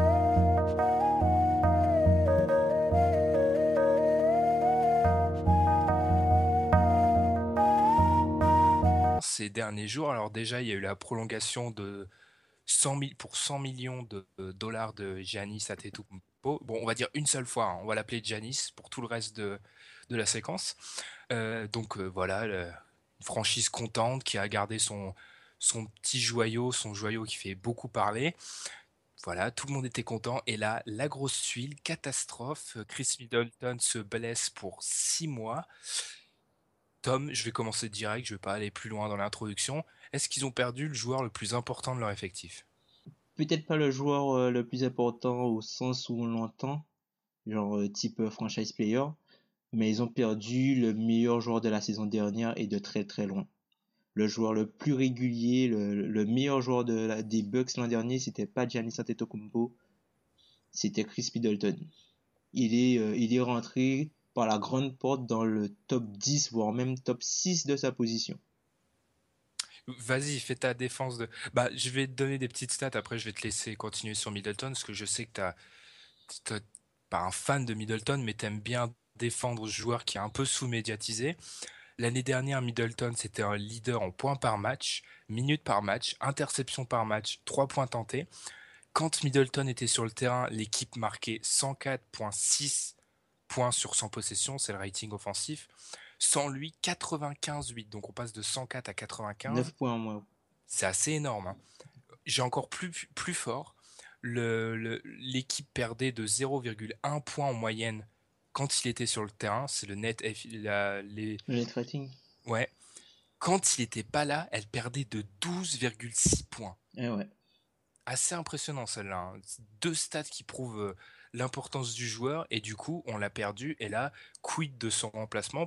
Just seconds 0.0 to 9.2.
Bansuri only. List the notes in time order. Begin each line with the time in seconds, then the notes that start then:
Already playing: D#5
0.13 F5
0.78 F#5
1.01 G#5
1.21 F#5
1.64 F5
1.84 D#5
2.26 C#5
2.48 C#5
2.71 D#5
2.92 F5
3.13 D#5
3.35 C#5
3.56 D#5
3.76 C#5
3.98 D#5
4.20 F5
4.62 F#5
4.83 F5
5.47 G#5
5.81 G#5
5.88 F#5
6.73 F5
7.57 G#5
7.79 A#5
8.42 A#5
8.84 F#5